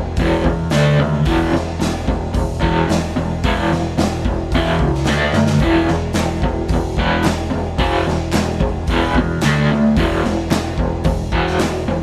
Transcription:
Already playing: E1 E2 B2
0.17 E1 E2 B2, kick, open hi-hat
0.21 E3
0.44 E2 B2, kick
0.70 D2 D3 A3 D4, snare, open hi-hat
1.00 D#2 D3 A3
1.25 E1 E2 B2 E3, kick, open hi-hat
1.54 E1 E2 B2, snare
1.80 E1 E2 B2, snare, open hi-hat
2.08 E1 E2 B2, kick
2.33 E1 E2 B2, kick, open hi-hat
2.60 E1 E2 B2 E3, kick
2.87 E1 E2 B2, snare, open hi-hat
3.16 E1 E2 B2
3.44 E1 E2 B2 E3, kick, open hi-hat
3.70 E1 E2 B2, snare
3.98 E1 E2 B2, snare, open hi-hat
4.24 E1 E2 B2, kick
4.52 E1 E2 B2 E3, kick, open hi-hat
4.79 C#2 E2 B2, kick
4.95 snare
5.04 D2 D3, snare, open hi-hat
5.09 A3 D4
5.33 F#2 D3 A3, snare
5.46 snare
5.59 E1 E2, kick, open hi-hat
5.63 B2 E3
5.88 E1 E2 B2, snare
6.13 E1 E2 B2, snare, clap, open hi-hat
6.42 E1 E2 B2, kick
6.68 E1, kick, open hi-hat
6.73 E2 B2
6.97 E1 E2 B2 E3, kick
7.24 E1 E2 B2, snare, clap, open hi-hat
7.50 E1 E2 B2
7.78 E1 E2 B2 E3, kick, open hi-hat
8.06 E1 E2 B2, snare
8.33 E1 E2 B2, snare, clap, open hi-hat
8.60 E1 E2 B2, kick
8.87 E1 E2 B2, kick, open hi-hat
8.91 E3
9.15 E2 B2, kick
9.41 D2 D3 A3, snare, clap, open hi-hat
9.46 D4
9.70 D2 D3 A3
9.96 E1 E2 B2 E3, kick, open hi-hat
10.24 E1 E2 B2, snare
10.50 E1 E2 B2, snare, clap, open hi-hat
10.78 E1 E2 B2, kick
11.04 E1 E2 B2, kick, open hi-hat
11.32 E1 E2 B2 E3, kick
11.47 snare
11.59 E1 E2, snare, clap, open hi-hat
11.63 B2
11.86 E1 E2 B2

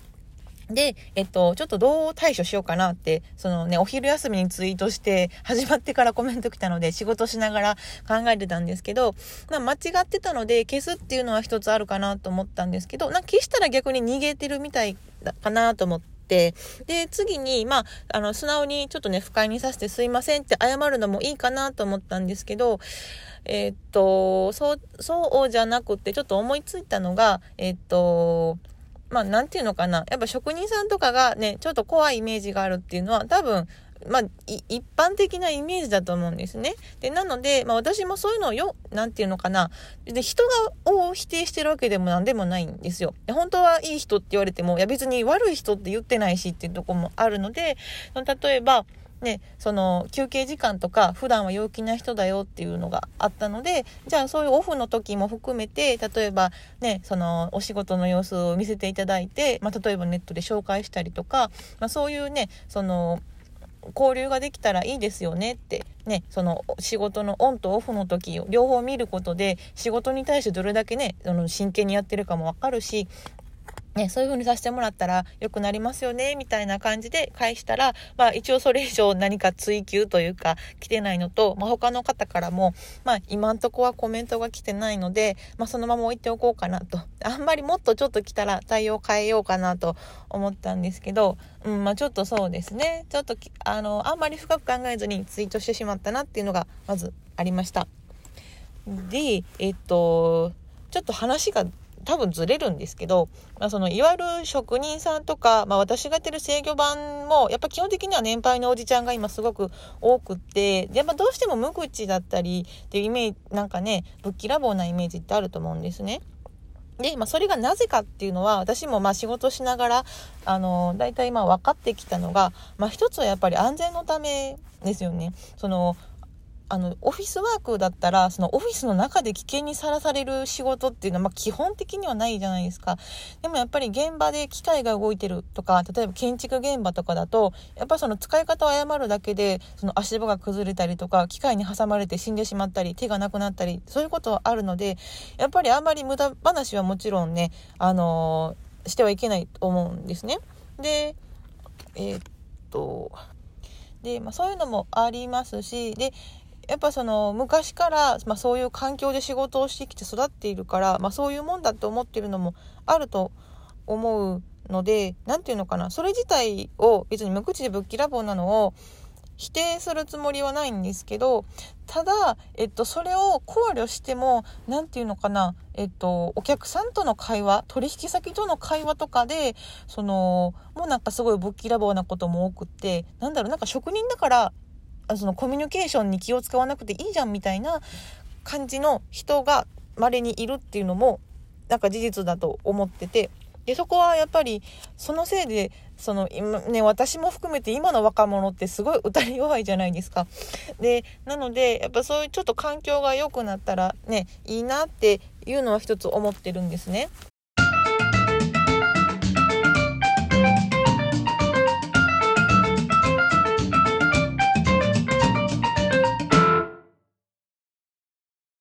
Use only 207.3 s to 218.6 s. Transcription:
207.58 F1 C4 F5, kick, muted conga, shekere
207.73 E5
207.85 A4, cross-stick, closed hi-hat, shekere
207.99 A1 A3 F5, shekere
208.13 E5, kick, high conga, shekere
208.27 D2 A4, cross-stick, shekere
208.40 A#3, closed hi-hat, shekere
208.54 F1 A#3 E5
208.67 C4 A4, kick, cross-stick, muted conga, shekere
208.82 F5
208.95 F1 E4 E5, closed hi-hat, high conga, shekere
209.09 muted clean electric guitar stroke, cross-stick
209.22 E1, kick, muted conga, high conga, shekere
209.36 C4 E5, shekere
209.49 F1 A4, cross-stick, closed hi-hat, shekere
209.63 D4 F5
209.75 C2 C4 D5, kick, muted conga, shekere
210.02 G5, cross-stick, closed hi-hat, muted conga, shekere
210.17 E2 A3, shekere
210.31 C5, kick, high conga, shekere
210.44 A2 G5, cross-stick, shekere
210.56 A#3, closed hi-hat, shekere
210.72 C2 A#3 C5
210.85 A#1 C4 A#5, kick, cross-stick, muted conga, high conga, low conga, shekere
210.99 D5
211.12 A#1 D4, closed hi-hat, shekere
211.27 A#5, cross-stick
211.39 G1 D5, kick, muted conga, high conga, shekere
211.53 C4 C5, shekere
211.67 F#1 A#5, closed hi-hat, shekere
211.82 D4
211.94 F1 C4 F5, kick, muted conga, shekere
212.08 E5
212.21 A4, cross-stick, closed hi-hat, muted conga, shekere
212.36 A1 A3 F5, shekere
212.49 E5, kick, high conga, shekere
212.62 D2 A4, cross-stick, shekere
212.76 A#3, closed hi-hat, shekere
212.90 F1 A#3 E5
213.02 C4 C5, kick, cross-stick, muted conga, shekere
213.18 F5
213.30 F1 E4 E5, closed hi-hat, high conga, shekere
213.45 A4, cross-stick
213.58 E1, kick, muted conga, high conga, shekere
213.73 C4 E5, shekere
213.86 F1 A4, cross-stick, closed hi-hat, shekere
214.00 D4 F5
214.12 C2 C4 D5, kick, muted conga, shekere
214.39 G5, cross-stick, closed hi-hat, muted conga, shekere
214.54 E2 A3, shekere
214.65 C5, kick, high conga, shekere
214.81 A2 D5, cross-stick, shekere
214.93 A#3, closed hi-hat, shekere
215.08 C2 A#3 C5
215.20 A#1 A#5, kick, cross-stick, muted conga, high conga, low conga, shekere
215.24 C4
215.35 D5, shekere
215.48 A#1 D4, closed hi-hat, shekere
215.64 A#5, cross-stick, shekere
215.76 G1 D5, kick, muted conga, high conga, shekere
215.91 C4 C5
216.04 A#1 A#5, closed hi-hat, shekere
216.20 D4
216.31 F1 F3 F4 A4 E5, kick, snare, muted conga, shekere

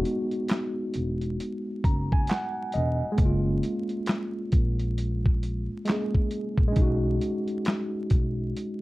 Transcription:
Already playing: G#3 B3 D#4 F#4
0.05 closed hi-hat
0.31 closed hi-hat
0.48 snare, clap, closed hi-hat
0.94 E1, closed hi-hat
1.21 closed hi-hat
1.40 closed hi-hat
1.84 F#1 A#5, kick, closed hi-hat
2.12 G#5, kick
2.27 F#5, clap, closed hi-hat
2.31 snare
2.72 E1 D#5, closed hi-hat
3.12 G#3
3.17 F#1 A#3, kick, closed hi-hat
3.21 C#4
3.25 F4
3.63 closed hi-hat
3.89 closed hi-hat
4.06 snare, clap, closed hi-hat
4.52 A#1, kick, closed hi-hat
4.79 closed hi-hat
4.98 closed hi-hat
5.26 kick
5.43 closed hi-hat
5.85 G#3 A#3, clap, closed hi-hat
5.89 C#4 G#4, snare
6.15 kick
6.31 closed hi-hat
6.58 A#1, kick
6.68 G#3
6.72 C#4, closed hi-hat
6.76 B1 D#4, kick
6.81 F#4
7.21 closed hi-hat
7.48 closed hi-hat
7.65 snare, clap, closed hi-hat
8.10 B1, kick, closed hi-hat
8.57 closed hi-hat

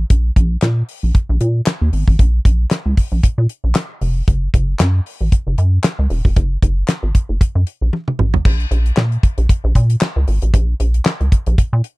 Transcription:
0.10 A#1, kick, closed hi-hat
0.36 A#1, kick, closed hi-hat
0.62 A#2, snare, clap, closed hi-hat
0.89 open hi-hat
1.03 A#1
1.15 kick, closed hi-hat
1.29 A#1
1.41 A#2, closed hi-hat
1.66 snare, clap, closed hi-hat
1.81 D#2
1.93 G#1, open hi-hat
2.08 A1, kick
2.19 A#1, kick, closed hi-hat
2.45 A#1, kick, closed hi-hat
2.70 snare, clap, closed hi-hat
2.86 C#2
2.97 kick, open hi-hat
3.12 A#1
3.23 A#2, kick, closed hi-hat
3.38 A#2
3.49 closed hi-hat
3.64 A#1
3.75 snare, clap, closed hi-hat
4.01 F1, open hi-hat
4.28 F#1, kick, closed hi-hat
4.54 F#1, kick, closed hi-hat
4.79 F#2, snare, clap, closed hi-hat
5.06 open hi-hat
5.21 A1
5.32 kick, closed hi-hat
5.47 F#1
5.58 F#2, closed hi-hat
5.83 snare, clap, closed hi-hat
5.99 C#2
6.10 E1, open hi-hat
6.25 F1, kick
6.36 F#1, kick, closed hi-hat
6.62 F#1, kick, closed hi-hat
6.88 snare, clap, closed hi-hat
7.03 G#1
7.15 kick, closed hi-hat
7.29 F#1
7.41 F#2, kick, closed hi-hat
7.55 F#2
7.67 closed hi-hat
7.81 A#1
7.93 high tom
8.08 mid tom
8.19 A1, mid tom
8.34 floor tom
8.45 A#1, kick, crash
8.60 closed hi-hat
8.71 A#1, closed hi-hat
8.86 closed hi-hat
8.96 A#2, snare, clap
9.12 closed hi-hat
9.23 kick, closed hi-hat
9.38 A#1, closed hi-hat
9.49 kick, closed hi-hat
9.64 A#1
9.75 A#2, kick, closed hi-hat
9.90 closed hi-hat
10.01 snare, clap
10.16 C#2
10.28 G#1, open hi-hat
10.42 A1, closed hi-hat
10.54 A#1, kick, closed hi-hat
10.80 A#1, closed hi-hat
10.94 closed hi-hat
11.05 snare, clap
11.21 C#2, closed hi-hat
11.32 kick, closed hi-hat
11.46 A#1, closed hi-hat
11.58 A#2, kick, closed hi-hat
11.73 A#2
11.84 closed hi-hat

